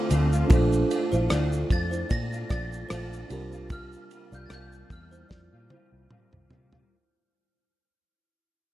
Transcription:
Already playing: A3 C4 F4
0.10 D2 D3 A3 C4 F4, ride, shaker
0.33 A3 C4 F4, shaker
0.48 A#1 A#2 A3 D4 F4 A4, kick, ride, shaker
0.52 D4 F4 C5
0.73 shaker
0.91 A#2 A3 D4 F4, ride, shaker
1.12 A#1 A3 D4 E4 F4 C5, shaker
1.30 D2 A#2 A3 D4 F4 D5, cross-stick, ride, shaker
1.53 shaker
1.70 F2 A#2 A3 D4 F4 A6, kick, ride, shaker
1.91 E4 C5, shaker
2.09 A#2 F4 D5 A#6, kick, ride, shaker
2.33 A3 D4 F4, shaker
2.49 A#1 A#2 A3 D4 F4 D5 A6, kick, cross-stick, ride, shaker
2.54 F4
2.73 shaker
2.89 A#1 A#2 A3 D4 F4 C5, cross-stick, ride, shaker
3.13 shaker
3.28 C2 C3 G3 A#3 D4 F4 G4, ride, shaker
3.32 F4 A#4
3.52 G3 A#3 F4, shaker
3.70 C3 G3 A#3 F4 A#4 F6, kick, ride, shaker
3.93 shaker
4.11 C3 G3 A#3 F4, ride, shaker
4.32 C2 G3 A#3 F4 D5 G6, shaker
4.46 F5 A6
4.50 C2 C3 G3 A#3 F4 A#4 G6, cross-stick, ride, shaker
4.72 shaker
4.90 E2 C3 G3 A#3 F4 F6, kick, ride, shaker
5.11 E4 C5, shaker
5.29 F2 F4 D5, kick, snare
5.53 A#2 G3 A#3 F4
5.70 C3 G3 A#3 E4 F4 C5, high tom
5.92 C2
6.10 C3 G3 A#3 F4, muted fingered electric bass stroke, mid tom
6.32 C2, mid tom
6.50 C3 G3 A#3 F4, floor tom
6.73 G3 A#3 F4, floor tom

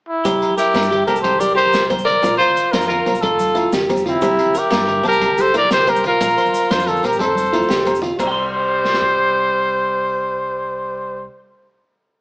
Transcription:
0.08 E4
0.25 C2 C4 G4, kick, closed hi-hat, muted conga, high conga, low agogo, maracas
0.42 closed hi-hat, low agogo
0.50 high conga
0.57 E4 G4 A#4, closed hi-hat, maracas
0.74 G2 D4, snare, closed hi-hat, muted conga, low agogo, maracas
0.83 high conga, maracas
0.91 G4, closed hi-hat, low conga
1.06 C2 C4 G4 A4 A#4, closed hi-hat, high conga, low conga, low agogo
1.16 maracas
1.22 C2 G4 C5, kick, closed hi-hat, muted conga, low agogo
1.34 low conga
1.39 G4 A#4 D5, closed hi-hat, high conga, low conga, maracas
1.49 low conga
1.55 G4 A#4 C5, closed hi-hat, low agogo, maracas
1.66 high conga
1.73 C2, snare, closed hi-hat, muted conga, low conga, maracas
1.90 C4 C5, kick, closed hi-hat, high conga, low agogo, maracas
1.99 maracas
2.05 A#4 D5, closed hi-hat, low conga
2.22 A#1 C4 F4, kick, closed hi-hat, muted conga, high conga, low agogo, maracas
2.37 F4 C5, closed hi-hat, low agogo
2.49 low conga
2.56 closed hi-hat, maracas
2.71 F2 D4 F4 A#4 C5, snare, closed hi-hat, muted conga, low agogo, maracas
2.81 high conga, maracas
2.87 F4 A#4, closed hi-hat, low conga
3.06 C2 C4, closed hi-hat, high conga, low conga, low agogo
3.15 maracas
3.21 F1 F4 A4, kick, closed hi-hat, muted conga, low agogo
3.31 low conga
3.39 closed hi-hat, high conga, maracas
3.48 low conga
3.55 E4 F4, closed hi-hat, low agogo, maracas
3.64 high conga
3.72 F1 G4, snare, closed hi-hat, muted conga, low conga, maracas
3.89 C4, kick, snare, closed hi-hat, high conga, low agogo, maracas
3.97 maracas
4.06 C4 E4 F4, closed hi-hat, low conga
4.21 C2 C4 G4, kick, closed hi-hat, muted conga, high conga, low agogo, maracas
4.39 closed hi-hat, low agogo
4.46 high conga, low conga
4.55 E4 G4 A#4, closed hi-hat, maracas
4.71 G2 A#3, snare, closed hi-hat, muted conga, low agogo, maracas
4.80 high conga
4.88 A#4, closed hi-hat, low conga
5.03 C2 C4 A5, closed hi-hat, high conga, low conga, low agogo
5.08 G4 A#4
5.12 maracas
5.21 C2, kick, closed hi-hat, muted conga, low agogo
5.30 low conga
5.38 G4 A4 C5, closed hi-hat, high conga, low conga, maracas
5.46 low conga
5.54 E4 A#4 D5, closed hi-hat, low agogo, maracas
5.63 high conga
5.71 C2 G4 C5, snare, closed hi-hat, muted conga, low conga, maracas
5.87 C4 G4 A#4 C5, kick, closed hi-hat, high conga, low agogo, maracas
5.96 maracas
6.04 F4 A#4, closed hi-hat, low conga
6.20 A#1 A#4, muted steel-string acoustic guitar stroke, kick, closed hi-hat, muted conga, high conga, low conga, low agogo, maracas
6.30 low conga
6.38 C5, closed hi-hat, low agogo, maracas
6.46 high conga, low conga, maracas
6.54 closed hi-hat, maracas
6.63 low conga
6.71 F2 D4 F4 C5, snare, closed hi-hat, muted conga, low agogo, maracas
6.79 high conga, maracas
6.87 F4 A4 A#4, closed hi-hat, low conga
6.96 maracas
7.03 A#1 C4 G4 A#4, closed hi-hat, high conga, low agogo, maracas
7.11 low conga, maracas
7.19 F1 A4 C5, kick, closed hi-hat, muted conga, low conga, low agogo
7.27 low conga
7.35 closed hi-hat, high conga, maracas
7.44 low conga, maracas
7.53 E4 F4, closed hi-hat, low agogo
7.60 high conga, maracas
7.69 F1 G4, snare, closed hi-hat, muted conga, low conga, maracas
7.86 C4, closed hi-hat, high conga, low conga, low agogo, maracas
7.93 low conga, maracas
8.02 F4, closed hi-hat, low conga
8.10 low conga
8.18 C2 G3 C4 C5, kick, crash, muted conga, low agogo, maracas
8.24 G5, muted clean electric guitar stroke
8.32 C6
8.85 snare
8.94 snare
9.02 kick

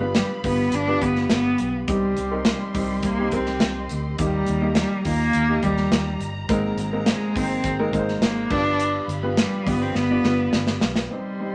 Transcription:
Already playing: G1 G2 G4 F5 B5
0.00 G3 B3 D4 F4 B4
0.15 G3, snare, hi-hat pedal, open hi-hat
0.43 G1 G3 B3 D4 F4 B4, kick, hi-hat pedal, open hi-hat
0.72 G1 D4, hi-hat pedal, open hi-hat
0.87 G3 B3 D4 F4 B4
1.01 G1 G3 B3 D4 F4 G4, kick, hi-hat pedal, open hi-hat
1.16 snare
1.30 G1 B3, snare, hi-hat pedal, open hi-hat
1.58 B1, hi-hat pedal, open hi-hat
1.88 C2 C3 G3 C4 D#4 G4 D#5 C6, kick, hi-hat pedal, open hi-hat
2.17 C2, hi-hat pedal, open hi-hat
2.31 C4 D#4 A#4
2.45 G3, snare, hi-hat pedal, open hi-hat
2.74 C2 C4 D#4 G4, kick, hi-hat pedal, open hi-hat
3.03 C2 A#3, kick, hi-hat pedal, open hi-hat
3.19 C4 D#4 G4
3.31 C2 C4 D#4 A#4, kick, hi-hat pedal, open hi-hat
3.46 snare
3.60 C2, snare, hi-hat pedal, open hi-hat
3.89 D2, hi-hat pedal, open hi-hat
4.18 D#2 D#3 G3 A#3 D#4 G4 A#5, kick, hi-hat pedal, open hi-hat
4.46 D#2, hi-hat pedal, open hi-hat
4.61 A#3 D#4 G4
4.75 G3, snare, hi-hat pedal, open hi-hat
5.04 D#2 A#3 D#4 F4, kick, hi-hat pedal, open hi-hat
5.33 D#2, hi-hat pedal, open hi-hat
5.49 A#3 D#4 G4
5.63 D#2 G3 A#3 D#4 G4, kick, hi-hat pedal, open hi-hat
5.77 snare
5.91 D#2, snare, hi-hat pedal, open hi-hat
6.20 G1, hi-hat pedal, open hi-hat
6.49 G#1 G#2 G#3 A#3 C4 D#4 G#4 A#4 C5, kick, hi-hat pedal, open hi-hat
6.77 G#1, hi-hat pedal, open hi-hat
6.93 G#3 A#3 C4 D#4 A#4
7.06 G#3, snare, hi-hat pedal, open hi-hat
7.36 G#1 G#3 A#3 C4 D#4 C5, kick, hi-hat pedal, open hi-hat
7.64 G#1, kick, hi-hat pedal, open hi-hat
7.79 G#3 A#3 C4 D#4 A#4
7.93 G#1 G#3 A#3 C4 D#4 A#4, kick, hi-hat pedal, open hi-hat
7.99 C5
8.08 snare
8.22 G#1 A#3, snare, hi-hat pedal, open hi-hat
8.50 G1 G2 G3 B3 D4 F4 G4 B4 F5 B5, kick, crash
8.80 hi-hat pedal, open hi-hat
9.08 G1, hi-hat pedal, open hi-hat
9.23 G3 B3 D4 F4 B4
9.37 G3, snare, hi-hat pedal, open hi-hat
9.66 G1 G3 B3 D4 F4 D5, kick, hi-hat pedal, open hi-hat
9.82 C4
9.95 G1 B3, snare
10.10 G3 B3 D4 F4 D5
10.24 G1 G3 B3 D4 F4 B4, snare
10.53 G1, snare
10.67 snare
10.81 B1, snare
10.96 snare
11.10 C3 G3 C4 D#4 G4 C5 D#5 C6
11.40 G3 C4 D#4 C5

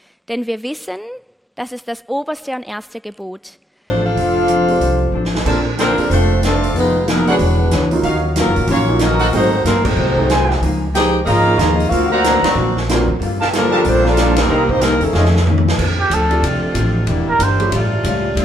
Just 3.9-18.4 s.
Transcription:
Already playing: A1 F3 A3 C4 D4 F4 A4 C5
4.01 C4 D4 F4 A4 C5 F5
4.15 F1 F3 C4 D4 A4, open hi-hat
4.48 F3 C4 D4 A4, closed hi-hat
4.68 A3 C4 D4 G4, open hi-hat
4.80 C2 F3 C4 D4 A4, open hi-hat
5.12 A1 F3 C4 D4 A4
5.25 snare
5.35 snare
5.45 A#1 A#3 C4 D4 F4 A4 A#4 C5 A5, kick, crash
5.78 D3 F3 A#3 C4 D4 A4 A#4 C5 G5, snare, closed hi-hat
5.97 A#3 C4 D4 F4 A4, muted upright bass stroke, open hi-hat
6.09 F1 F3 A3 A#3 C4 D4 F4 A4 C5, open hi-hat
6.42 F3 A3 A#3 C4 D4 F4 A4 C5 D5, snare, closed hi-hat
6.64 open hi-hat
6.75 F1 D#3 F3 G#3 B3 D#4 F4 G#4 B4, open hi-hat
7.07 F3 F#3 A#3 B3 D#4 G#4 A#4, snare, closed hi-hat
7.27 D3 G#3 B3 C#4 D4 F#4 G#4 C#5 F#5, open hi-hat
7.31 B4
7.39 E1 E3 D4 G#4 C#5, open hi-hat
7.70 C#2 E3 D4 G#4 C#5, snare, closed hi-hat
7.91 F#3 A#3 C#4 D#4 F4, open hi-hat
8.03 D#2 D#3 F#3 C#4 D#4 F4 F#4 C#5 F5, open hi-hat
8.36 C#3 D#3 F#3 A#3 C#4 F4, snare, closed hi-hat
8.40 F#3 F4 A#4
8.46 F#2
8.56 A#2, open hi-hat
8.67 A#1 D#3 F#3 A#3 C#4 F4 F#4, open hi-hat
8.72 C#5
8.88 F#3 A#3 C#4 D#4 F4
8.99 D#3 F#3 A#3 C#4 D#4 F4 A#4 D#5, snare, closed hi-hat
9.03 F#4
9.19 F#4 A4 C5 F#5, open hi-hat
9.32 G#1 G#2 D#3 F#3 A3 C4 D#4 F#4 G#4 C5, open hi-hat
9.64 G1 G#2 F#3 A3 A#3 C4 D#4 A#4, snare, closed hi-hat
9.84 D#3 F#3 A3 C4 D#4 F#4 C5, kick, crash
9.96 C2 G#2 F#3 A3 C4
10.17 F#3 A3 C4 D#4 G#4, kick
10.30 G#2 F#3 A3 C4 F#4 A4 C5 G#5, snare, closed hi-hat
10.50 snare
10.61 C#2 C#3 F3 A#3 D#4, open hi-hat
10.93 C#3 F3 A#3 D#4 G4 G#4 C5 G5, snare, closed hi-hat
11.22 G#3 D#4 G#4 A#4 D#5 F5
11.26 G#1 C#3 F3 A#3 D#4 F4 C#5 D#5 A#5, open hi-hat
11.46 F3 A#3 C#4 D#4 G#4
11.57 D#2 C#3 F3 G#3 A#3 D#4 F4 G#4 D#5, snare, closed hi-hat
11.80 open hi-hat
11.88 D2 A#3 C4 F4 F#4 A#4 F5
11.92 D3 A#3 C4 F#4, open hi-hat
12.06 A#3 C4 F#4
12.10 C4 F#4 A#4 C5 D5 F5 F#5 A#5
12.24 D3 A#3 C4 F#4, snare, closed hi-hat
12.41 D#2 F#3 A#3 C4 D4 F#4 A#4 D5, snare, ride
12.55 A#1 D3 A#3 C4
12.59 F#4
12.77 snare
12.88 D3 F#3 A#3 C4 D4 F4 F#4 A#4, snare, closed hi-hat
13.08 D2
13.20 G1 G3 A#3 F4 A4, open hi-hat
13.40 G4 A#4 F5 A5, snare
13.53 D3 F3 G3 A#3 F4 A4, snare, closed hi-hat
13.57 F3 D4 A4 A#4
13.71 G3 A#3 D4 F4 G4 A4 A#4 F5 A5
13.85 A#1 G3 A3 A#3 C4 D4 F4 A4 C5, open hi-hat
14.05 F3 A#3 D4 F4 A4 D5, snare
14.17 G3 A#3 F4 A4, snare, closed hi-hat
14.36 D#3 G3 A#3 D#4 A#4, snare, ride
14.41 G3 C4
14.49 C2 C3 G3 A#3 G4 C5 D#5 A#5
14.53 D#4
14.69 D#3 G3 A#3 C4 D#4 G4 C5, kick
14.81 C3 D#3 G3 A#3 C4 D#4 A#4, snare, closed hi-hat
15.01 E2 C#3 D#3 A3 C#4 G#4 A4, open hi-hat
15.13 F2 D#3 A3 F4 C#5 D#5 F5, snare
15.18 C#4
15.25 snare
15.36 snare
15.47 F2 D#3 A3 C#4, high tom
15.58 high tom
15.68 snare
15.79 F2 D3 F3 A3 C4 D4 F4 A4, kick, crash
16.00 G4
16.10 D2 F3 C4 D4 A4, hi-hat pedal, ride
16.30 A3 C4 D4 F4 G4, ride
16.42 C2 F3 C4 D4, ride
16.46 A4
16.63 muted upright bass stroke
16.74 A1 F3 C4 D4 A4, hi-hat pedal, ride
17.07 E1 E3 G3 A#3 D4 E4 G4, ride
17.27 A#4, muted upright bass stroke
17.38 G1 E3 A#3 D4 G4, hi-hat pedal, ride
17.43 C5
17.59 F3 A3 C#4 E4 G4, ride
17.71 A1 A2 C#3 G3 A3 C#4 F4, ride
18.04 C#2 A2 G3 C#4 F4, hi-hat pedal, ride
18.35 D2 C3 D3 G3 C4 E4 F4, ride

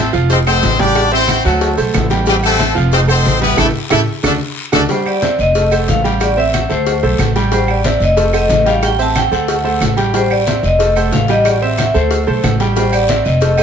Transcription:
Already playing: A3 C4 A4 C5 E5
0.13 F1 F3 F4 F5, short guiro, maracas
0.30 C4 D#4 C5, cowbell, high conga, low agogo, long guiro, maracas
0.46 A3 C4 D#4 A4 C5, high conga, low agogo, claves, maracas
0.63 A1, cowbell, high conga, low timbale, short guiro, maracas
0.79 G3 D4 G4 D5 G5, cowbell, high conga, low agogo, short guiro, maracas
0.95 cowbell, high conga, low agogo, long guiro, claves, maracas
1.11 C4 E4 C5 E5, high conga
1.28 cowbell, high conga, low timbale, low agogo, short guiro, claves, maracas
1.44 D2 F#3 A3 C4 F#4 A4 F#5, high conga, short guiro, maracas
1.61 cowbell, high conga, low agogo, long guiro, maracas
1.77 B1 A3 A4 C5, high conga, low agogo, maracas
1.94 A1, cowbell, high conga, low timbale, low agogo, short guiro, claves, maracas
2.10 G3 G4 G5, cowbell, high conga, short guiro, maracas
2.26 G3 C4 G4 G5, cowbell, high conga, low agogo, long guiro, maracas
2.43 A3 C4 A4, high conga, low agogo, claves, maracas
2.59 C4 C5 E5, cowbell, high conga, low timbale, short guiro, maracas
2.75 F1 F3 F4 F5, short guiro, maracas
2.92 C4 D#4 C5, cowbell, high conga, low agogo, long guiro, maracas
3.08 A3 C4 D#4 A4 C5, high conga, low agogo, claves, maracas
3.25 A1, cowbell, high conga, low timbale, short guiro, maracas
3.41 G3 B3 E4 G4 B4 G5, cowbell, high conga, low agogo, short guiro, maracas
3.57 A1 A3 E4 G4 A4, cowbell, high conga, high timbale, long guiro, claves, maracas
3.90 A1 A3 E4 G4 A4, cowbell, high conga, high timbale, long guiro, claves, maracas
4.23 D2 A3 D4 F#4 A4, cowbell, high conga, high timbale, long guiro, claves, maracas
4.72 D2 A3 D4 F#4 A4, cowbell, high conga, high timbale, long guiro, claves, maracas
4.89 G3 G4 C5 G5, cowbell, high conga, low agogo, long guiro, maracas
5.06 D5, high conga, low agogo, claves
5.22 C4 C5 E5, cowbell, high conga, low timbale, short guiro, maracas
5.39 F1 D#5, short guiro, maracas
5.55 A3 A4 C5, cowbell, high conga, low agogo, long guiro, maracas
5.71 A3 A4 C5, high conga, low agogo, claves, maracas
5.88 A1 F5, cowbell, high conga, low timbale, short guiro, maracas
6.04 G3 G4 G5, cowbell, low agogo, short guiro, maracas
6.21 D5, cowbell, high conga, low agogo, long guiro, claves, maracas
6.37 C4 C5 E5, high conga
6.54 cowbell, high conga, low timbale, low agogo, short guiro, claves, maracas
6.69 D2 A3 A4 C5, high conga, short guiro, maracas
6.87 cowbell, high conga, low agogo, long guiro, maracas
7.03 B1 A3 A4 C5, high conga, low agogo
7.19 A1, cowbell, high conga, low timbale, low agogo, short guiro, claves, maracas
7.36 G3 G4 G5, cowbell, high conga, short guiro, maracas
7.52 G3 G4 C5 G5, cowbell, high conga, low agogo, long guiro, maracas
7.68 D5, high conga, low agogo, claves
7.84 C4 C5 E5, cowbell, high conga, low timbale, short guiro, maracas
8.00 F1 D#5, short guiro, maracas
8.17 A3 A4 C5, cowbell, high conga, low agogo, long guiro, maracas
8.33 A3 A4 C5 D#5, high conga, low agogo, claves, maracas
8.49 A1, cowbell, high conga, low timbale, short guiro, maracas
8.65 G3 G4 F5 G5, cowbell, low agogo, short guiro, maracas
8.82 G5, cowbell, high conga, low agogo, long guiro, claves, maracas
8.99 C4 C5 E5 A5, high conga, maracas
9.15 G5, cowbell, high conga, low timbale, low agogo, short guiro, claves, maracas
9.31 D2 A3 A4 C5 F#5, high conga, short guiro, maracas
9.48 cowbell, high conga, low agogo, long guiro, maracas
9.64 A3 A4 C5, high conga, low agogo
9.81 A1, cowbell, high conga, low timbale, low agogo, short guiro, claves, maracas
9.97 G3 G4 G5, cowbell, high conga, short guiro, maracas
10.14 G3 G4 C5 G5, cowbell, high conga, low agogo, long guiro, maracas
10.31 D5, high conga, low agogo, claves
10.47 C4 C5 E5, cowbell, high conga, low timbale, short guiro, maracas
10.63 F1 D#5, short guiro, maracas
10.79 A3 A4 C5, cowbell, high conga, low agogo, long guiro, maracas
10.96 A3 A4 C5, high conga, low agogo, claves, maracas
11.12 A1 F5, cowbell, high conga, low timbale, short guiro, maracas
11.28 G3 G4 D#5 G5, cowbell, low agogo, short guiro, maracas
11.45 D5, cowbell, high conga, low agogo, long guiro, claves, maracas
11.62 C4 C5 E5, high conga
11.78 cowbell, high conga, low timbale, low agogo, short guiro, claves, maracas
11.94 D2 A3 A4 C5, high conga, short guiro, maracas
12.11 cowbell, high conga, low agogo, long guiro, maracas
12.27 B1 A3 A4 C5, high conga, low agogo
12.44 A1, cowbell, high conga, low timbale, low agogo, short guiro, claves, maracas
12.60 G3 G4 G5, cowbell, high conga, short guiro, maracas
12.76 G3 G4 C5 G5, cowbell, high conga, low agogo, long guiro, maracas
12.92 D5, high conga, low agogo, claves, maracas
13.09 C4 C5 E5, cowbell, high conga, low timbale, short guiro, maracas
13.25 F1 D#5, short guiro, maracas
13.41 A3 A4 C5, cowbell, high conga, low agogo, long guiro, maracas
13.58 A3 A4 C5 D#5, high conga, low agogo, claves, maracas

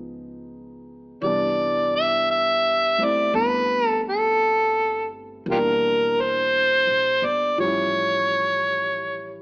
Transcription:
Already playing: C#2 F3 G#3 B3 D#4
1.22 C2 E3 G3 B3 D5
1.27 D4
1.96 E5
2.31 E5
2.98 A3 C4 E4
3.04 D5
3.34 G1 B4
3.89 A4
4.09 A4
5.46 E1 E3 G3 A#3
5.51 D4 F4 G4 A#4
6.21 C5
6.87 A#1
7.22 G1 D5
7.58 A1 F3 G3 C#4 C#5
7.64 E4

